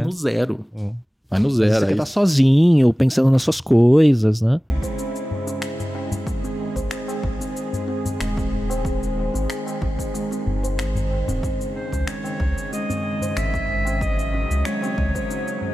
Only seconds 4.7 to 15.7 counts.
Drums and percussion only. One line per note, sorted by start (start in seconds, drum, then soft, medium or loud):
4.82 kick medium
4.82 tabla tin soft
4.82 cabasa medium
4.99 cabasa medium
5.16 cabasa soft
5.31 tabla ge medium
5.48 cabasa medium
5.62 finger snap medium
5.62 cabasa medium
5.80 tabla ge loud
5.80 cabasa soft
5.95 tabla na medium
6.12 tabla ge loud
6.12 cabasa medium
6.27 kick loud
6.27 cabasa medium
6.44 cabasa soft
6.60 tabla na soft
6.60 tabla tin soft
6.76 kick medium
6.76 cabasa medium
6.91 finger snap loud
6.91 cabasa medium
7.08 tabla na medium
7.08 cabasa soft
7.23 kick loud
7.41 cabasa medium
7.57 cabasa medium
7.73 tabla ge medium
7.73 cabasa soft
7.88 tabla tin soft
8.06 tabla ge medium
8.06 cabasa medium
8.21 finger snap medium
8.21 cabasa medium
8.37 kick loud
8.37 cabasa soft
8.53 tabla ge medium
8.70 tabla na medium
8.70 cabasa medium
8.85 kick loud
8.85 cabasa medium
9.03 cabasa soft
9.18 tabla na soft
9.18 tabla tin soft
9.36 cabasa medium
9.50 finger snap medium
9.50 cabasa medium
9.67 tabla na medium
9.67 cabasa soft
9.82 kick loud
9.99 kick medium
9.99 tabla tin soft
9.99 cabasa medium
10.15 cabasa medium
10.32 cabasa soft
10.46 tabla ge medium
10.64 cabasa medium
10.79 finger snap medium
10.79 cabasa soft
10.95 tabla ge loud
10.95 cabasa soft
11.10 tabla na medium
11.28 tabla ge loud
11.28 cabasa medium
11.43 kick loud
11.43 cabasa medium
11.61 cabasa soft
11.75 tabla na soft
11.75 tabla tin soft
11.93 kick medium
11.93 cabasa medium
12.07 finger snap medium
12.07 cabasa medium
12.24 tabla na medium
12.24 cabasa soft
12.40 kick medium
12.58 cabasa medium
12.73 cabasa medium
12.90 tabla ge medium
12.90 cabasa soft
13.04 tabla tin soft
13.21 tabla ge medium
13.21 cabasa medium
13.37 finger snap medium
13.37 cabasa medium
13.54 kick medium
13.54 cabasa soft
13.68 tabla ge medium
13.85 tabla na medium
13.85 cabasa medium
14.01 kick loud
14.01 cabasa medium
14.19 cabasa soft
14.33 tabla na soft
14.33 tabla tin soft
14.51 cabasa medium
14.65 finger snap medium
14.65 cabasa soft
14.82 tabla na medium
14.82 cabasa soft
14.98 kick loud
15.15 kick medium
15.15 tabla tin soft
15.15 cabasa medium
15.31 cabasa medium
15.48 cabasa soft
15.62 tabla ge medium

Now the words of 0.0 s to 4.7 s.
no zero. Hum. Vai no Você zero. quer Aí, estar sozinho, pensando nas suas coisas, né?